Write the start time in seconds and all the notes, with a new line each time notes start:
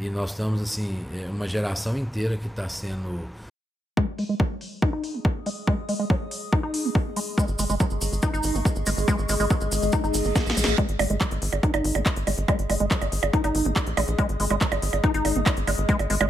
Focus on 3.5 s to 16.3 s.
3.97 G#3, kick
4.02 G#4
4.18 G#3, open hi-hat
4.29 G#3
4.40 F#3 D#5, kick
4.61 D#6, open hi-hat
4.82 D#4, kick
4.93 D#4
5.04 open hi-hat
5.14 G#3
5.25 kick
5.46 G#3, open hi-hat
5.67 G#3, kick
5.89 G#3, open hi-hat
5.99 G#3
6.10 F#3, kick
6.31 open hi-hat
6.53 D#4, kick
6.63 D#4
6.74 open hi-hat
6.85 G#3
6.95 kick
7.16 G#3, open hi-hat
7.38 G#3 C#6, kick, cabasa
7.48 G#1, cabasa
7.59 G#1 G#3, open hi-hat, cabasa
7.69 G#1 G#3, cabasa
7.80 F#3, kick, cabasa
7.90 G#1, cabasa
8.01 G#1, open hi-hat, cabasa
8.12 G#1, cabasa
8.22 D#4, kick, cabasa
8.33 G#1 D#4, cabasa
8.43 G#1, open hi-hat, cabasa
8.55 G#1 G#3, cabasa
8.65 kick, cabasa
8.75 G#1, cabasa
8.86 G#1 G#3, open hi-hat, cabasa
8.97 G#1, cabasa
9.08 G#3, kick, cabasa
9.18 G#1, cabasa
9.29 G#1 G#3, open hi-hat, cabasa
9.40 G#1 G#3, cabasa
9.50 F#3, kick, cabasa
9.61 G#1, cabasa
9.72 G#1, open hi-hat, cabasa
9.82 G#1, cabasa
9.92 D#4, kick, reverse cymbal, cabasa
10.04 G#1 D#4, cabasa
10.14 G#1, open hi-hat, cabasa
10.24 G#1 G#3, cabasa
10.36 kick, snare, cabasa
10.46 A#1, snare, cabasa
10.57 A#1 G#3, open hi-hat, cabasa
10.64 A#1, snare, cabasa
10.78 G#3, kick, closed hi-hat, percussion blips
10.89 G#1, closed hi-hat
10.99 G#1 G#3, open hi-hat, percussion blips
11.10 G#1 G#3, closed hi-hat
11.21 F#3, kick, clap, closed hi-hat, percussion blips
11.31 G#1, closed hi-hat
11.42 G#1, open hi-hat
11.53 G#1 D#6, closed hi-hat, percussion blips
11.63 D#4, kick, closed hi-hat
11.74 G#1 D#4, closed hi-hat, percussion blips
11.84 G#1, open hi-hat
11.95 G#1 G#3, closed hi-hat, percussion blips
12.06 kick, clap, closed hi-hat
12.16 G#1, closed hi-hat
12.27 G#1 G#3, open hi-hat, percussion blips
12.38 G#1, closed hi-hat
12.48 G#3, kick, closed hi-hat, percussion blips
12.59 G#1, closed hi-hat
12.70 G#1 G#3, open hi-hat, percussion blips
12.80 G#1 G#3, closed hi-hat
12.91 F#3, kick, clap, closed hi-hat
13.01 G#1, closed hi-hat, percussion blips
13.12 G#1, open hi-hat
13.23 G#1, closed hi-hat, percussion blips
13.33 D#4, kick, closed hi-hat
13.44 G#1 D#4, closed hi-hat, percussion blips
13.55 G#1, open hi-hat
13.65 G#1 G#3, closed hi-hat
13.76 kick, clap, closed hi-hat, percussion blips
13.87 A#1, closed hi-hat
13.97 A#1 G#3, open hi-hat, percussion blips
14.08 A#1, closed hi-hat
14.18 G#3, kick, closed hi-hat, percussion blips
14.29 G#1, closed hi-hat
14.40 G#1 G#3, open hi-hat
14.50 G#1 G#3, closed hi-hat, percussion blips
14.61 F#3, kick, clap, closed hi-hat
14.72 G#1, closed hi-hat, percussion blips
14.82 G#1, open hi-hat
14.93 G#1, closed hi-hat, percussion blips
15.04 D#4, kick, closed hi-hat
15.14 G#1 D#4, closed hi-hat
15.25 G#1, open hi-hat, percussion blips
15.36 G#1 G#3, closed hi-hat
15.46 kick, clap, closed hi-hat, percussion blips
15.57 G#1, closed hi-hat
15.67 G#1 G#3, open hi-hat, percussion blips
15.78 G#1, closed hi-hat
15.89 G#3, kick, closed hi-hat
15.99 G#1, closed hi-hat, percussion blips
16.10 G#1 G#3, open hi-hat
16.21 G#1 G#3, closed hi-hat, percussion blips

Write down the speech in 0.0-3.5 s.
E nós estamos assim, é, uma geração inteira que está sendo